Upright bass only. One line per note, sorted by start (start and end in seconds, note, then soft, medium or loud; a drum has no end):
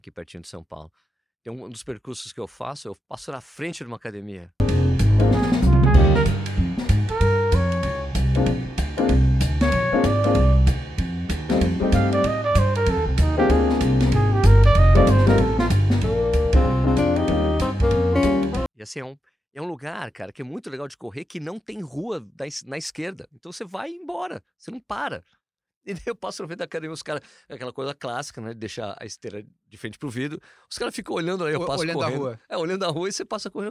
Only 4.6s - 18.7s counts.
4.68 4.99 F1 medium
4.99 5.30 G#1 medium
5.31 5.61 A#1 medium
5.62 5.93 C2 medium
5.94 6.24 D#2 medium
6.25 6.56 G2 medium
6.57 6.76 F2 medium
6.77 muted upright bass stroke soft
6.89 7.07 G#2 medium
7.09 muted upright bass stroke soft
7.20 7.51 G2 medium
7.52 7.82 F2 medium
7.83 8.13 C#2 medium
8.15 8.45 C2 medium
8.46 8.64 A#1 medium
8.65 muted upright bass stroke soft
8.78 9.08 D2 medium
9.09 9.39 C2 medium
9.40 9.71 D2 medium
9.72 9.90 A#1 medium
9.91 muted upright bass stroke soft
10.03 10.34 G#1 medium
10.35 10.65 C2 medium
10.66 10.97 D2 medium
10.98 11.28 F2 medium
11.29 11.60 D#2 medium
11.61 11.79 F2 medium
11.80 muted upright bass stroke soft
11.92 12.23 G2 medium
12.24 12.54 A2 medium
12.55 12.85 G2 medium
12.86 12.96 F2 medium
12.96 13.05 D#2 medium
13.06 13.16 C2 medium
13.18 13.48 D#2 medium
13.49 13.80 D2 medium
13.81 14.11 C2 medium
14.12 14.43 G#1 medium
14.43 14.74 G1 medium
14.75 15.06 F1 medium
15.07 15.37 G1 medium
15.38 15.69 A1 medium
15.70 16.01 G1 loud
16.02 16.32 A#1 medium
16.33 16.44 D2 medium
16.42 16.53 A#1 medium
16.54 16.63 G#1 medium
16.63 16.95 C2 medium
16.96 17.27 F2 medium
17.28 17.59 D#2 medium
17.60 17.90 G2 medium
17.91 18.22 F2 medium
18.23 18.54 D#2 medium
18.54 18.66 A#1 medium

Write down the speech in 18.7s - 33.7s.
E assim, é um é um lugar, cara, que é muito legal de correr, que não tem rua na esquerda. Então você vai embora, você não para. E daí eu passo no meio da academia, os caras, aquela coisa clássica, né? De deixar a esteira de frente pro vidro. Os caras ficam olhando aí, eu passo olhando correndo. a rua. É, olhando a rua e você passa correndo.